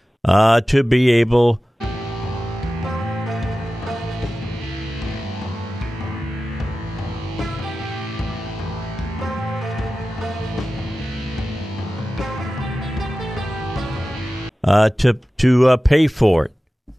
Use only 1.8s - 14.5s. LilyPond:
<<
  \new Staff \with { instrumentName = "Sitar" } { \time 4/4 \tempo 4 = 76 g'4~ g'16 c'8 a8. a8 r4 | r2. e'16 g'8.~ | g'4~ g'16 c'8 a8. a8 r4 | r4 c'16 e'16 g'16 e'16 g'16 a'16 g'8 <cis' e'>8 r8 | }
  \new Staff \with { instrumentName = "Distorted electric guitar" } { \clef bass \time 4/4 <a, e a>2.~ <a, e a>8 <a, e a>8 | <a, e a>2.~ <a, e a>8 <a, e a>8 | <a, e a>2.~ <a, e a>8 <a, e a>8 | <a, e a>2.~ <a, e a>8 <a, e a>8 | }
  \new Staff \with { instrumentName = "Fingered electric bass" } { \clef bass \time 4/4 a,,16 a,,8. e,8 a,8. a,,16 r16 a,,8. cis,8 | a,16 g,8. a,8 cis,8. a,,8 g,,8 r16 a,8 | a,,16 a,,8. e,8 a,8. a,,16 r16 a,,8. cis,8 | a,16 g,8. a,8 cis,8. a,,8 g,,16 cis,16 e,,16 g,,16 a,,16 | }
  \new DrumStaff \with { instrumentName = "Drums" } \drummode { \time 4/4 <bd tomfh>8 tomfh8 bd16 tomfh8. <bd tomfh>8 tomfh8 <bd sn toml>16 tomfh8. | <bd tomfh>8 tomfh8 bd16 tomfh8. <bd tomfh>8 tomfh8 <bd sn toml>16 tomfh8. | <bd tomfh>8 tomfh8 bd16 tomfh8. <bd tomfh>8 tomfh8 <bd sn toml>16 tomfh8. | <bd tomfh>8 tomfh16 toml16 <bd sn>16 tomfh16 toml8 <bd tomfh>8 tomfh8 <bd toml>16 tomfh8. | }
>>